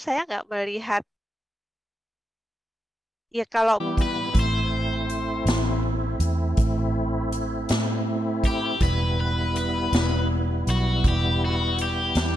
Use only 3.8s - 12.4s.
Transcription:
Already playing: fingered electric bass E3, tonewheel organ G3 B3 E4, overdriven electric guitar G4
3.97 kick, closed hi-hat
4.02 overdriven electric guitar B4
4.33 fingered electric bass A1, tonewheel organ A3 C4 E4, kick, closed hi-hat
4.40 overdriven electric guitar C5
5.10 closed hi-hat
5.46 fingered electric bass A1, snare, closed hi-hat
6.20 fingered electric bass E2, closed hi-hat
6.57 fingered electric bass A1, kick, closed hi-hat
7.32 closed hi-hat
7.69 fingered electric bass A2, snare, closed hi-hat
8.44 overdriven electric guitar G4, kick, closed hi-hat
8.80 fingered electric bass E1, tonewheel organ G3 B3 E4, overdriven electric guitar B4, kick, closed hi-hat
9.21 overdriven electric guitar B4
9.56 overdriven electric guitar B4, closed hi-hat
9.92 fingered electric bass E1, snare, closed hi-hat
10.67 fingered electric bass B1, overdriven electric guitar F#4, closed hi-hat
11.04 fingered electric bass E1, overdriven electric guitar G4, kick, closed hi-hat
11.45 overdriven electric guitar F#4
11.79 overdriven electric guitar G4, closed hi-hat
12.15 fingered electric bass E2, snare, closed hi-hat

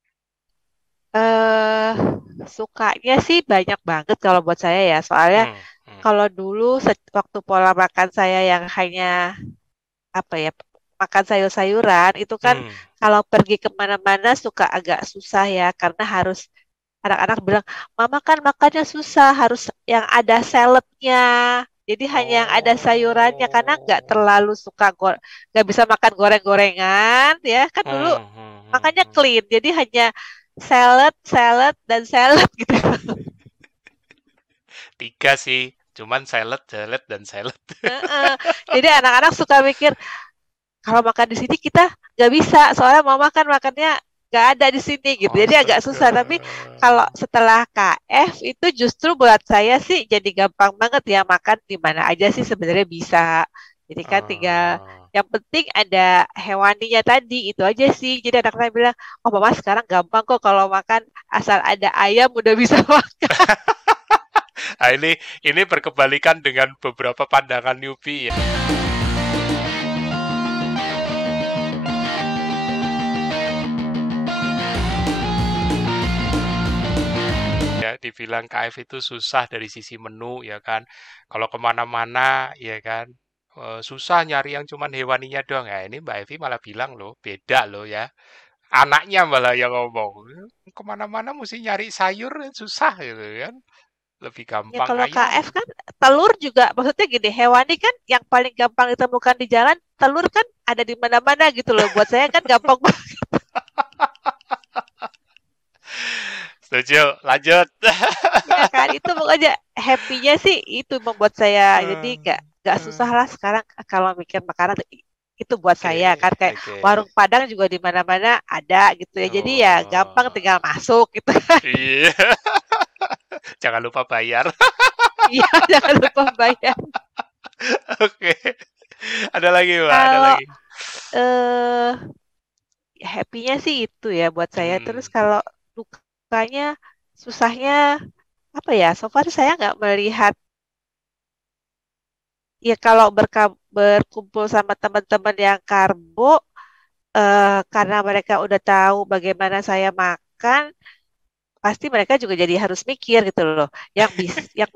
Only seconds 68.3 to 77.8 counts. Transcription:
68.37 picked electric bass A#1, overdriven electric guitar A#2 F3 A#3, distorted electric guitar A#2 F3 A#3 D4, lead electric guitar D4 D5, kick, crash
68.53 picked electric bass A#1, distorted electric guitar A#2 F3 A#3 D4, lead electric guitar C4 C5, crash
68.69 picked electric bass A#1, distorted electric guitar A#2 F3 A#3 D4, snare, crash
68.85 picked electric bass A#1, distorted electric guitar A#2 F3 A#3 D4, overdriven electric guitar A#2 F3 A#3, kick, crash
69.01 picked electric bass A#1, distorted electric guitar A#2 F3 A#3 D4, kick, crash
69.17 picked electric bass A#1, distorted electric guitar A#2 F3 A#3 D4, lead electric guitar D4 D5, crash
69.32 picked electric bass A#1, overdriven electric guitar A#2 F3 A#3, distorted electric guitar A#2 F3 A#3 D4, snare
69.49 distorted electric guitar A#2 F3 A#3 D4, snare
69.65 overdriven electric guitar D#3 A#3 D#4, lead electric guitar D#4 D#5
69.81 overdriven electric guitar D#3 A#3
69.97 overdriven electric guitar D#3 A#3
70.11 overdriven electric guitar D#3 A#3, lead electric guitar F4 F5
70.30 overdriven electric guitar D#3 A#3
70.45 overdriven electric guitar D#3 A#3
70.61 overdriven electric guitar D#3 A#3
70.76 overdriven electric guitar D#3 A#3 D#4, lead electric guitar G4 G5
70.90 overdriven electric guitar D#3 A#3, lead electric guitar D#4 D#5
71.07 overdriven electric guitar D#3 A#3, lead electric guitar D#4 D#5
71.26 overdriven electric guitar D#3 A#3
71.41 overdriven electric guitar D#3 A#3
71.57 overdriven electric guitar D#3 A#3
71.72 overdriven electric guitar D#3 A#3
71.86 overdriven electric guitar D#3 A#3, lead electric guitar F4 F5
72.05 overdriven electric guitar D#3 A#3 D#4
72.17 overdriven electric guitar D#3 A#3, lead electric guitar G4 G5
72.36 overdriven electric guitar D#3 A#3
72.50 overdriven electric guitar D#3 A#3, lead electric guitar G4 G5
72.68 overdriven electric guitar D#3 A#3
72.82 overdriven electric guitar D#3 A#3, lead electric guitar G4 G5
73.00 overdriven electric guitar D#3 A#3
73.16 overdriven electric guitar D#3 A#3
73.30 overdriven electric guitar D#3 A#3 D#4, lead electric guitar D#4 D#5
73.48 overdriven electric guitar D#3 A#3
73.63 overdriven electric guitar D#3 A#3
73.80 overdriven electric guitar D#3 A#3
73.96 overdriven electric guitar D#3 A#3
74.12 overdriven electric guitar D#3 A#3
74.27 overdriven electric guitar D#3 A#3, lead electric guitar F4 F5
74.44 overdriven electric guitar D#3 A#3
74.59 overdriven electric guitar A#2 F3 A#3
74.75 picked electric bass A#1, distorted electric guitar A#2 D3 F3 A#3 D4, overdriven electric guitar A#2 F3, lead electric guitar G4 G5, kick, crash
74.91 picked electric bass A#1, overdriven electric guitar A#2 F3
74.98 kick
75.07 picked electric bass A#1, overdriven electric guitar A#2 F3, snare, open hi-hat
75.23 picked electric bass A#1, overdriven electric guitar A#2 F3, lead electric guitar G#4 G#5
75.38 picked electric bass A#1, overdriven electric guitar A#2 F3, kick, open hi-hat
75.55 picked electric bass A#1, overdriven electric guitar A#2 F3
75.62 kick
75.70 picked electric bass A#1, overdriven electric guitar A#2 F3, snare, open hi-hat
75.86 overdriven electric guitar A#2 F3 A#3, picked electric bass A#2, distorted electric guitar A#2 D3 F3 A#3 D4, lead electric guitar A#4 A#5
76.02 picked electric bass A#1, distorted electric guitar A#2 D3 F3 A#3 D4, overdriven electric guitar A#2 F3, lead electric guitar F4 F5, kick, open hi-hat
76.18 overdriven electric guitar A#2 F3, lead electric guitar F4 F5
76.26 kick
76.33 picked electric bass A#1, overdriven electric guitar A#2 F3, snare, open hi-hat
76.50 picked electric bass A#1, overdriven electric guitar A#2 F3
76.66 picked electric bass A#1, overdriven electric guitar A#2 F3, kick, open hi-hat
76.82 picked electric bass A#1, overdriven electric guitar A#2 F3, lead electric guitar D4 D5
76.90 kick
76.97 picked electric bass F1, overdriven electric guitar A#2 F3, snare, open hi-hat
77.13 overdriven electric guitar A#2 F3 A#3, picked electric bass A#2, distorted electric guitar A#2 D3 F3 A#3 D4
77.29 picked electric bass G#1, distorted electric guitar G#2 D#3 G#3 C4 D#4, overdriven electric guitar G#2 D#3 G#3, lead electric guitar D#4 D#5, kick, open hi-hat
77.46 picked electric bass G#1, overdriven electric guitar G#2 D#3
77.53 kick
77.61 picked electric bass G#1, overdriven electric guitar G#2 D#3, lead electric guitar D4 D5, snare, open hi-hat
77.77 overdriven electric guitar G#2 D#3

